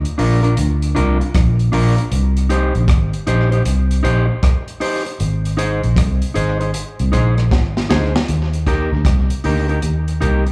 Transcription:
0.05 closed hi-hat
0.18 fingered electric bass A#1, clean electric guitar D4 F4 A#4, open hi-hat
0.43 clean electric guitar D4 F4 A#4, closed hi-hat
0.57 fingered electric bass D2, closed hi-hat
0.82 closed hi-hat
0.95 fingered electric bass C2, clean electric guitar D4 F4 A#4, closed hi-hat
1.20 muted clean electric guitar stroke, closed hi-hat
1.34 fingered electric bass A#1, kick, cross-stick, closed hi-hat
1.59 closed hi-hat
1.72 fingered electric bass A#1, clean electric guitar D4 F4 A#4, open hi-hat
1.98 muted clean electric guitar stroke, closed hi-hat
2.12 fingered electric bass C2, closed hi-hat
2.37 closed hi-hat
2.49 clean electric guitar D#4 G4 C5, closed hi-hat
2.75 fingered electric bass A#1, closed hi-hat
2.88 fingered electric bass G#1, kick, cross-stick, closed hi-hat
3.13 closed hi-hat
3.27 fingered electric bass A#1, clean electric guitar D#4 G4 C5, closed hi-hat
3.51 clean electric guitar D#4 G4 C5, closed hi-hat
3.65 fingered electric bass C2, closed hi-hat
3.91 closed hi-hat
4.03 fingered electric bass A#1, clean electric guitar D#4 G4 C5, closed hi-hat
4.28 muted clean electric guitar stroke
4.43 kick, cross-stick, closed hi-hat
4.68 closed hi-hat
4.80 clean electric guitar D#4 G4 C5, open hi-hat
5.05 muted clean electric guitar stroke, closed hi-hat
5.20 fingered electric bass G#1, closed hi-hat
5.45 closed hi-hat
5.57 clean electric guitar D#4 G#4 C5, closed hi-hat
5.83 fingered electric bass A#1, closed hi-hat
5.96 fingered electric bass C2, kick, cross-stick, closed hi-hat
6.22 closed hi-hat
6.34 fingered electric bass G#1, clean electric guitar D#4 G#4 C5, closed hi-hat
6.60 clean electric guitar D#4 G#4 C5, closed hi-hat
6.74 closed hi-hat
6.99 fingered electric bass C2, closed hi-hat
7.12 fingered electric bass A#1, clean electric guitar D#4 G#4 C5, cross-stick, closed hi-hat
7.37 muted clean electric guitar stroke, cross-stick, closed hi-hat
7.51 fingered electric bass G#1, kick, snare
7.77 snare
7.89 fingered electric bass D2, clean electric guitar D#4 G#4 C5, snare
8.16 snare
8.28 fingered electric bass D#2, closed hi-hat
8.53 closed hi-hat
8.66 clean electric guitar D#4 G4 A#4, kick, closed hi-hat
8.93 fingered electric bass D2
9.05 fingered electric bass C2, kick, cross-stick, closed hi-hat
9.30 closed hi-hat
9.44 fingered electric bass D2, clean electric guitar D#4 G4 A#4, open hi-hat
9.69 clean electric guitar D#4 G4 A#4, closed hi-hat
9.82 fingered electric bass D#2, closed hi-hat
10.08 closed hi-hat
10.21 fingered electric bass C2, clean electric guitar D#4 G4 A#4, closed hi-hat
10.46 muted clean electric guitar stroke, closed hi-hat

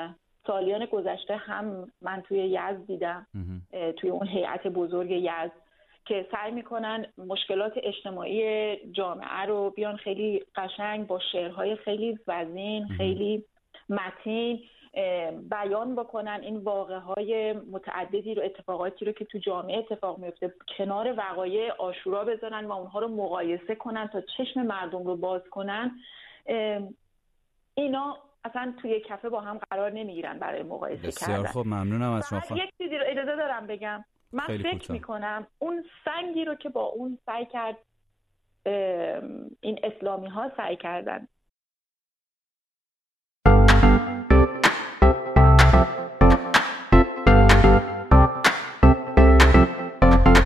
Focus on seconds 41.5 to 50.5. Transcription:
43.46 fm bass G1, synth stab G2 B3 G4 A4 F5
43.69 clap
43.83 fm bass G1, synth stab G2 B3 G4 A4 F5
44.30 fm bass C2, synth stab C3 C4 G4 A4 D5
44.64 clap
45.02 fm bass C2, synth stab C3 C4 G4 A4 E5
45.36 fm bass C2, synth stab C3 C4 G4 A4 E5
45.60 clap
45.73 fm bass C2, synth stab F3 C4 G4 A4 E5
46.21 fm bass F1, synth stab F3 C4 F4 A4 D5
46.31 clap
46.55 clap
46.92 fm bass F1, synth stab C4 F4 A4 E5
47.27 fm bass G1, synth stab G2 B3 G4 A4 F5
47.50 clap
47.64 fm bass G1, synth stab G2 B3 G4 A4 F5
48.11 fm bass C2, synth stab C3 C4 G4 A4 D5
48.45 clap
48.83 fm bass C2, synth stab C3 C4 G4 A4 E5
49.17 fm bass C2, synth stab C3 C4 G4 A4 E5
49.41 clap
49.54 fm bass C2, synth stab F3 C4 G4 A4 E5
50.02 fm bass F1, synth stab F3 C4 F4 A4 D5
50.12 clap
50.26 fm bass F1, synth stab F3 C4 F4 A4 F5
50.36 clap

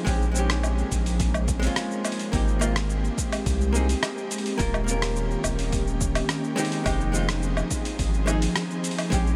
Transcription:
0.05 analog synth bass A#1, hollow-body jazz guitar G#3 C4 C#4 G4, ambient pad G#3 A#3, kick, open hi-hat, shaker
0.22 shaker
0.31 hollow-body jazz guitar G#3 C4, shaker
0.36 hollow-body jazz guitar C#4 G4
0.50 cross-stick, open hi-hat, shaker
0.63 low woodblock, shaker
0.78 shaker
0.92 analog synth bass A#1, kick, open hi-hat, shaker
1.06 open hi-hat, shaker
1.20 kick, open hi-hat, shaker
1.34 low woodblock, shaker
1.48 kick, open hi-hat, shaker
1.59 hollow-body jazz guitar G#3 C4, open hi-hat, shaker
1.64 hollow-body jazz guitar C#4 F4
1.76 cross-stick, open hi-hat, shaker
1.91 shaker
2.05 open hi-hat, low woodblock, shaker
2.12 open hi-hat
2.19 open hi-hat, shaker
2.32 analog synth bass G#1, hollow-body jazz guitar A#3 C4 D#4 G4, ambient pad C4 G4, kick, open hi-hat, shaker
2.48 shaker
2.59 hollow-body jazz guitar A#3 C4 F4, low woodblock, shaker
2.76 cross-stick, open hi-hat, shaker
2.90 shaker
3.05 shaker
3.18 kick, open hi-hat, shaker
3.32 open hi-hat, low woodblock, shaker
3.46 analog synth bass C2, kick, open hi-hat, shaker
3.61 shaker
3.73 hollow-body jazz guitar A#3 C4 D#4 G#4, shaker
3.89 open hi-hat, shaker
4.03 cross-stick, open hi-hat, low woodblock, shaker
4.18 shaker
4.31 open hi-hat, shaker
4.38 open hi-hat
4.46 open hi-hat, shaker
4.58 analog synth bass D#1, ambient pad D#3 A#3 C#4 G4, hollow-body jazz guitar A#3 C#4 F4 A#4, kick, open hi-hat, shaker
4.74 low woodblock, shaker
4.84 hollow-body jazz guitar A#3 C#4, shaker
4.89 hollow-body jazz guitar F4 A#4
5.02 cross-stick, open hi-hat, shaker
5.16 shaker
5.31 shaker
5.44 analog synth bass D#1, kick, open hi-hat, low woodblock, shaker
5.59 open hi-hat, shaker
5.72 kick, open hi-hat, shaker
5.87 shaker
6.01 kick, shaker
6.15 open hi-hat, low woodblock, shaker
6.29 cross-stick, open hi-hat, shaker
6.44 shaker
6.56 ambient pad F3 C4 D#4 G#4, hollow-body jazz guitar G#3 C4 D#4 G4, open hi-hat, shaker
6.65 open hi-hat
6.72 open hi-hat, shaker
6.84 analog synth bass F1, hollow-body jazz guitar G#3 C4 D#4 G4, kick, open hi-hat, low woodblock, shaker
7.01 shaker
7.12 hollow-body jazz guitar G#3 C4 D#4 F4, shaker
7.29 cross-stick, open hi-hat, shaker
7.43 shaker
7.57 low woodblock, shaker
7.70 kick, open hi-hat, shaker
7.85 open hi-hat, shaker
7.99 analog synth bass G#1, kick, open hi-hat, shaker
8.14 shaker
8.26 hollow-body jazz guitar G#3 C4 D#4 G#4, low woodblock, shaker
8.42 open hi-hat, shaker
8.56 cross-stick, open hi-hat, shaker
8.71 shaker
8.84 open hi-hat, shaker
8.91 open hi-hat
8.98 open hi-hat, low woodblock, shaker
9.10 analog synth bass A#1, ambient pad C#3 G#3 A#3, hollow-body jazz guitar G#3 C4 C#4 G4, kick, open hi-hat, shaker
9.27 shaker

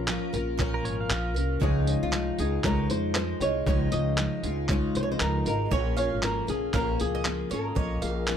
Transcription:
Already playing: upright bass A#1, felt piano A#3 C#4 F4 A#4 C#5, nylon-string guitar A#4
0.07 steel-string acoustic guitar F3 C#4 F4 A#4, clap
0.33 upright bass A#1, steel-string acoustic guitar C#4 F4 A#4, tambourine
0.58 steel-string acoustic guitar A#2 F3 C#4 F4 A#4, felt piano A#3 C#4 F4 C#5, kick, clap
0.74 pedal steel guitar A#4
0.84 upright bass G#1, pedal steel guitar C#5, tambourine
1.01 pedal steel guitar F5
1.09 upright bass A#1, steel-string acoustic guitar F3 C#4 F4 A#4, clap
1.34 upright bass C2, steel-string acoustic guitar C#4 F4 A#4, tambourine
1.60 upright bass C#2, steel-string acoustic guitar C#3 F3 G#3 D#4 F4, felt piano G#3 D#4 F4 C#5, nylon-string guitar G#4, kick
1.86 felt piano G#3 D#4 F4 C#5, tambourine
2.02 upright bass C2, nylon-string guitar F4
2.11 steel-string acoustic guitar F3 G#3 D#4 F4, clap
2.38 upright bass C#2, steel-string acoustic guitar G#3 D#4 F4, nylon-string guitar G#4, tambourine
2.63 upright bass C#2, steel-string acoustic guitar C#3 F3 G#3 D#4 F4, felt piano G#3 D#4 F4 C#5, nylon-string guitar A#4, kick, clap
2.90 upright bass F2, nylon-string guitar C5, tambourine
3.15 steel-string acoustic guitar F3 G#3 D#4 F4, nylon-string guitar C5, clap
3.40 upright bass C2, steel-string acoustic guitar G#3 D#4 F4, nylon-string guitar C#5, tambourine
3.65 upright bass C#2, steel-string acoustic guitar C#3 F3 G#3 D#4 F4, felt piano G#3 D#4 F4 D#5, nylon-string guitar C#5, kick
3.91 upright bass C#2, felt piano G#3 D#4 F4 C#5, nylon-string guitar D#5, tambourine
4.18 steel-string acoustic guitar F3 G#3 D#4 F4, clap
4.43 upright bass C#2, steel-string acoustic guitar G#3 D#4 F4, tambourine
4.68 steel-string acoustic guitar C#3 F3 G#3 D#4 F4, felt piano G#3 D#4 F4 C#5, kick, clap
4.95 upright bass C2, nylon-string guitar C5, tambourine
5.03 nylon-string guitar C#5
5.12 nylon-string guitar C5
5.19 upright bass C#2, steel-string acoustic guitar F3 G#3 D#4 F4, nylon-string guitar A#4, clap
5.45 upright bass G#1, steel-string acoustic guitar G#3 D#4 F4, nylon-string guitar A#4, tambourine
5.71 upright bass A#1, steel-string acoustic guitar A#2 F3 A#3 C#4 F4, felt piano A#3 C#4 F4 C#5, mandolin C#5, nylon-string guitar C#5, kick
5.97 felt piano A#3 C#4 F4 C#5, nylon-string guitar C#5, mandolin F5, tambourine
6.13 upright bass G#1
6.22 steel-string acoustic guitar F3 A#3 C#4 F4, nylon-string guitar A#4, clap
6.47 upright bass A#1, steel-string acoustic guitar A#3 C#4 F4, nylon-string guitar G#4, tambourine
6.73 upright bass A#1, steel-string acoustic guitar A#2 F3 A#3 C#4 F4, felt piano A#3 C#4 F4 C#5, nylon-string guitar A#4, mandolin F5, kick, clap
7.00 upright bass C#2, nylon-string guitar G#4, tambourine
7.15 mandolin D#5
7.24 steel-string acoustic guitar F3 A#3 C#4 F4, clap
7.50 upright bass G#1, steel-string acoustic guitar A#3 C#4 F4, nylon-string guitar A#4, mandolin C#5, tambourine
7.75 upright bass A#1, steel-string acoustic guitar A#2 F3 A#3 C#4 F4, felt piano A#3 C#4 F4 D#5, mandolin C#5, kick
8.01 upright bass A#1, felt piano A#3 C#4 F4 G#4, mandolin F5, tambourine
8.26 steel-string acoustic guitar F3 A#3 C#4 F4, clap

